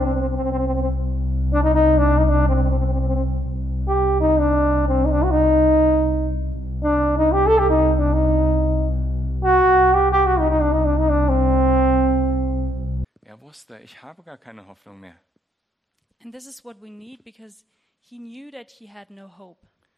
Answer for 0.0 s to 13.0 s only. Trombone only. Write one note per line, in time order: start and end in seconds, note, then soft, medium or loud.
0.06 0.12 C4 soft
0.14 0.20 C4 soft
0.21 0.27 C4 soft
0.29 0.35 C4 soft
0.36 0.42 C4 soft
0.44 0.50 C4 soft
0.52 0.57 C4 medium
0.58 0.65 C4 soft
0.67 0.73 C4 soft
0.74 0.80 C4 soft
0.82 0.88 C4 soft
1.53 1.62 D4 medium
1.63 1.74 D#4 medium
1.74 1.99 D#4 medium
1.98 2.20 D4 medium
2.18 2.25 D#4 medium
2.25 2.30 D#4 soft
2.29 2.47 D4 medium
2.49 2.54 C4 medium
2.55 2.62 C4 soft
2.63 2.70 C4 soft
2.70 2.77 C4 soft
2.79 2.85 C4 soft
2.86 2.93 C4 soft
2.93 3.00 C4 soft
3.00 3.07 C4 soft
3.08 3.15 C4 soft
3.15 3.22 C4 soft
3.88 4.16 G4 medium
4.20 4.40 D#4 medium
4.38 4.88 D4 medium
4.88 5.07 C4 medium
5.05 5.13 D#4 soft
5.11 5.25 D4 medium
5.24 5.33 F#4 medium
5.31 6.28 D#4 medium
6.83 7.15 D4 medium
7.17 7.34 D#4 medium
7.32 7.48 G4 medium
7.47 7.60 A4 medium
7.58 7.69 G4 medium
7.70 7.95 D#4 medium
7.95 8.15 D4 medium
7.95 8.00 D#4 soft
8.13 8.88 D#4 medium
9.44 9.96 F#4 medium
9.94 10.09 G4 medium
10.12 10.28 G4 medium
10.26 10.40 F#4 medium
10.39 10.49 D#4 medium
10.51 10.63 D#4 medium
10.61 10.74 D4 medium
10.72 10.86 D#4 medium
10.85 11.00 D4 medium
10.98 11.11 D#4 medium
11.09 11.30 D4 medium
11.29 12.68 C4 medium